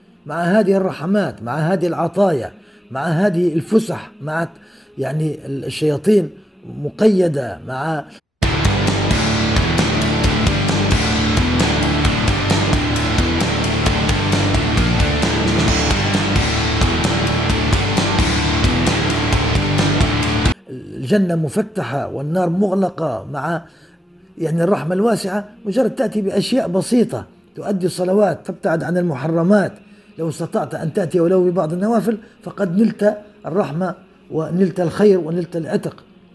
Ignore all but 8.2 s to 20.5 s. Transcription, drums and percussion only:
8.43 kick, ride
8.64 kick, ride
8.87 snare, ride
9.11 kick, crash
9.56 kick, ride
9.78 snare, ride
10.01 ride
10.24 kick, ride
10.47 kick, ride
10.68 snare, ride
10.91 kick, crash
11.37 kick, ride
11.59 snare, ride
11.82 ride
12.05 kick, ride
12.28 kick, ride
12.50 snare, ride
12.73 kick, ride
12.96 ride
13.18 kick, ride
13.40 snare, ride
13.64 ride
13.86 kick, ride
14.09 kick, ride
14.32 snare, ride
14.54 kick, ride
14.77 kick, ride
15.00 kick, ride
15.22 snare, ride
15.46 snare
15.58 snare
15.68 kick, crash
15.91 kick, ride
16.14 snare, ride
16.36 kick, crash
16.81 kick, ride
17.04 snare, ride
17.27 ride
17.50 kick, ride
17.73 kick, ride
17.97 snare, ride
18.19 kick, crash
18.64 kick, ride
18.86 snare, ride
19.10 ride
19.32 kick, ride
19.55 kick, ride
19.78 snare, ride
20.01 kick, ride
20.23 ride
20.45 kick, ride

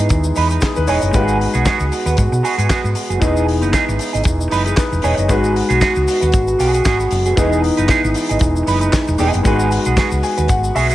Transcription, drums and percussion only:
0.09 kick, closed hi-hat, shaker
0.24 shaker
0.35 open hi-hat, shaker
0.50 closed hi-hat, shaker
0.61 kick, snare, clap, closed hi-hat, shaker
0.76 shaker
0.87 open hi-hat, shaker
1.02 closed hi-hat, shaker
1.13 kick, closed hi-hat, shaker
1.28 shaker
1.41 open hi-hat
1.54 closed hi-hat, shaker
1.65 kick, snare, clap, closed hi-hat, shaker
1.80 shaker
1.92 open hi-hat, shaker
2.06 closed hi-hat, shaker
2.17 kick, closed hi-hat, shaker
2.33 shaker
2.45 open hi-hat, shaker
2.59 closed hi-hat, shaker
2.70 kick, snare, clap, closed hi-hat, shaker
2.85 shaker
2.95 open hi-hat, shaker
3.10 closed hi-hat, shaker
3.22 kick, closed hi-hat, shaker
3.37 shaker
3.48 open hi-hat
3.62 closed hi-hat, shaker
3.73 kick, snare, clap, closed hi-hat, shaker
3.89 shaker
3.99 open hi-hat, shaker
4.14 closed hi-hat, shaker
4.24 kick, closed hi-hat, shaker
4.41 shaker
4.51 open hi-hat, shaker
4.66 closed hi-hat, shaker
4.77 kick, snare, clap, closed hi-hat, shaker
4.93 shaker
5.02 open hi-hat, shaker
5.18 closed hi-hat, shaker
5.29 kick, closed hi-hat, shaker
5.44 shaker
5.56 open hi-hat
5.70 closed hi-hat, shaker
5.81 kick, snare, clap, closed hi-hat, shaker
5.96 shaker
6.08 open hi-hat, shaker
6.22 closed hi-hat, shaker
6.32 kick, closed hi-hat, shaker
6.48 shaker
6.60 open hi-hat, shaker
6.74 closed hi-hat, shaker
6.85 kick, snare, clap, closed hi-hat, shaker
7.00 shaker
7.11 open hi-hat, shaker
7.26 closed hi-hat, shaker
7.37 kick, closed hi-hat, shaker
7.52 shaker
7.64 open hi-hat
7.77 closed hi-hat, shaker
7.89 kick, snare, clap, closed hi-hat, shaker
8.05 shaker
8.14 open hi-hat, shaker
8.29 closed hi-hat, shaker
8.39 kick, closed hi-hat, shaker
8.56 shaker
8.67 open hi-hat, shaker
8.81 closed hi-hat, shaker
8.93 kick, snare, clap, closed hi-hat, shaker
9.08 shaker
9.18 open hi-hat, shaker
9.33 closed hi-hat, shaker
9.45 kick, closed hi-hat, shaker
9.59 shaker
9.71 open hi-hat, shaker
9.85 closed hi-hat, shaker
9.97 kick, snare, clap, closed hi-hat, shaker
10.11 shaker
10.23 open hi-hat, shaker
10.38 closed hi-hat, shaker
10.48 kick, closed hi-hat, shaker
10.64 shaker
10.76 open hi-hat, shaker
10.90 closed hi-hat, shaker

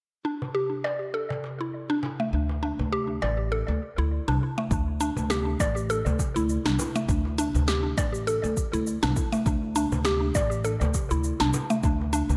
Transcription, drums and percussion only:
0.42 darbuka dum
0.85 darbuka tek
1.30 darbuka ka, darbuka tek, darbuka dum
1.44 darbuka tek
2.03 darbuka ka, darbuka tek, darbuka dum
2.49 darbuka ka
2.79 darbuka ka, darbuka dum
3.22 darbuka tek
3.69 darbuka tek
4.28 darbuka dum
4.58 darbuka tek
4.71 kick, cabasa
5.01 cabasa
5.17 darbuka dum, cabasa
5.30 snare, cabasa
5.60 kick, darbuka tek, cabasa
5.77 cabasa
5.90 cabasa
6.06 darbuka ka, darbuka tek, darbuka dum, cabasa
6.19 kick, darbuka tek, cabasa
6.36 cabasa
6.49 cabasa
6.66 snare, cabasa
6.79 darbuka ka, darbuka tek, darbuka dum, cabasa
6.96 cabasa
7.09 kick, cabasa
7.25 darbuka ka
7.39 cabasa
7.55 darbuka ka, darbuka dum, cabasa
7.68 snare, cabasa
7.98 kick, darbuka tek, cabasa
8.14 cabasa
8.28 cabasa
8.44 darbuka tek, cabasa
8.57 kick, cabasa
8.74 cabasa
8.87 cabasa
9.03 snare, darbuka dum, cabasa
9.16 kick, cabasa
9.33 darbuka tek, cabasa
9.46 kick, cabasa
9.76 cabasa
9.92 darbuka dum, cabasa
10.05 snare, cabasa
10.35 kick, darbuka tek, cabasa
10.51 cabasa
10.64 cabasa
10.81 darbuka ka, darbuka tek, darbuka dum, cabasa
10.94 kick, darbuka tek, cabasa
11.11 cabasa
11.24 cabasa
11.40 snare, cabasa
11.53 darbuka ka, darbuka tek, darbuka dum, cabasa
11.70 cabasa
11.83 kick, cabasa
12.02 darbuka ka
12.13 cabasa
12.30 darbuka ka, darbuka dum, cabasa

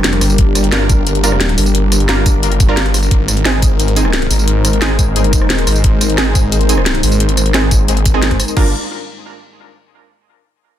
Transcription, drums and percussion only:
0.04 snare, closed hi-hat
0.13 cross-stick, closed hi-hat
0.21 cross-stick, open hi-hat, tambourine
0.30 tambourine
0.38 kick, closed hi-hat
0.55 cross-stick, closed hi-hat, tambourine
0.64 closed hi-hat
0.72 snare, closed hi-hat
0.89 kick, closed hi-hat, tambourine
1.07 closed hi-hat, tambourine
1.15 closed hi-hat
1.24 closed hi-hat, tambourine
1.32 cross-stick
1.41 snare, closed hi-hat
1.49 closed hi-hat
1.58 open hi-hat, tambourine
1.66 tambourine
1.75 closed hi-hat
1.92 cross-stick, closed hi-hat, tambourine
2.00 closed hi-hat
2.09 snare, closed hi-hat
2.26 kick, closed hi-hat, tambourine
2.43 closed hi-hat, tambourine
2.52 closed hi-hat
2.60 kick, closed hi-hat, tambourine
2.69 cross-stick
2.77 snare, closed hi-hat
2.86 cross-stick, closed hi-hat
2.94 cross-stick, open hi-hat, tambourine
3.03 tambourine
3.11 kick, closed hi-hat
3.28 cross-stick, closed hi-hat, tambourine
3.37 closed hi-hat
3.45 snare, closed hi-hat
3.62 kick, closed hi-hat, tambourine
3.80 closed hi-hat, tambourine
3.88 closed hi-hat
3.96 closed hi-hat, tambourine
4.05 cross-stick
4.13 snare, closed hi-hat
4.22 closed hi-hat
4.31 open hi-hat, tambourine
4.39 tambourine
4.48 closed hi-hat
4.65 cross-stick, closed hi-hat, tambourine
4.73 closed hi-hat
4.82 snare, closed hi-hat
4.99 kick, closed hi-hat, tambourine
5.16 closed hi-hat, tambourine
5.24 closed hi-hat
5.33 kick, closed hi-hat, tambourine
5.41 cross-stick
5.50 snare, closed hi-hat
5.58 cross-stick, closed hi-hat
5.67 cross-stick, open hi-hat, tambourine
5.76 tambourine
5.84 kick, closed hi-hat
6.01 cross-stick, closed hi-hat, tambourine
6.10 closed hi-hat
6.18 snare, closed hi-hat
6.35 kick, closed hi-hat, tambourine
6.52 closed hi-hat, tambourine
6.61 closed hi-hat
6.69 closed hi-hat, tambourine
6.78 cross-stick
6.86 snare, closed hi-hat
6.95 closed hi-hat
7.03 open hi-hat, tambourine
7.12 tambourine
7.20 closed hi-hat
7.29 closed hi-hat
7.37 cross-stick, closed hi-hat, tambourine
7.46 closed hi-hat
7.54 snare, closed hi-hat
7.71 kick, closed hi-hat, tambourine
7.88 closed hi-hat, tambourine
7.97 closed hi-hat
8.05 kick, closed hi-hat, tambourine
8.14 cross-stick
8.22 snare, closed hi-hat
8.31 kick, cross-stick, closed hi-hat
8.40 cross-stick, open hi-hat, tambourine
8.48 tambourine
8.57 kick, crash

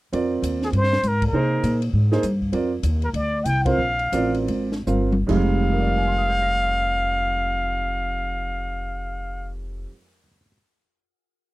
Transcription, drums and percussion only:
0.13 ride
0.43 hi-hat pedal, ride
0.62 snare
0.73 ride
0.83 snare
0.93 snare
1.03 hi-hat pedal, ride
1.22 kick, ride
1.64 hi-hat pedal, ride
1.82 ride
2.12 snare
2.23 hi-hat pedal, ride
2.42 kick
2.53 ride
2.83 hi-hat pedal, ride
3.02 ride
3.14 ride
3.45 hi-hat pedal, ride
3.66 kick, ride
3.99 ride
4.13 hi-hat pedal, ride
4.34 ride
4.48 ride
4.72 snare
4.87 hi-hat pedal, mid tom
5.12 mid tom
5.29 kick, crash

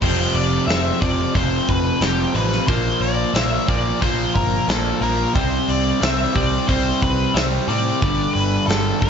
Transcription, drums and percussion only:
0.02 kick, crash
0.35 open hi-hat
0.69 snare, open hi-hat
1.02 kick, open hi-hat
1.35 kick, open hi-hat
1.69 kick, open hi-hat
2.01 snare, open hi-hat
2.35 open hi-hat
2.52 snare
2.68 kick, open hi-hat
3.02 open hi-hat
3.35 snare, open hi-hat
3.68 kick, open hi-hat
4.02 kick, open hi-hat
4.36 kick, open hi-hat
4.69 snare, open hi-hat
5.02 open hi-hat
5.35 kick, open hi-hat
5.69 open hi-hat
6.02 snare, open hi-hat
6.35 kick, open hi-hat
6.69 kick, open hi-hat
7.02 kick, open hi-hat
7.36 snare, open hi-hat
7.70 open hi-hat
8.02 kick, open hi-hat
8.36 open hi-hat
8.69 snare, open hi-hat
9.02 kick, open hi-hat

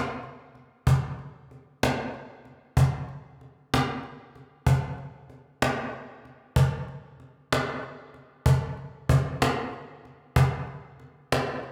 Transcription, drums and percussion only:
0.23 cajon slap
0.55 cajon slap
0.87 cajon bass
1.19 cajon slap
1.51 cajon slap
1.83 cajon slap
2.14 cajon slap
2.45 cajon slap
2.77 cajon bass
3.09 cajon slap
3.41 cajon slap
3.74 cajon slap
4.03 cajon slap
4.35 cajon slap
4.67 cajon bass
4.98 cajon slap
5.30 cajon slap
5.62 cajon slap
5.93 cajon slap
6.25 cajon slap
6.56 cajon bass
6.88 cajon slap
7.20 cajon slap
7.52 cajon slap
7.83 cajon slap
8.14 cajon slap
8.46 cajon bass
8.77 cajon slap
9.09 cajon bass
9.42 cajon slap
9.73 cajon slap
10.05 cajon slap
10.36 cajon bass
10.67 cajon slap
11.00 cajon slap
11.32 cajon slap
11.63 cajon slap

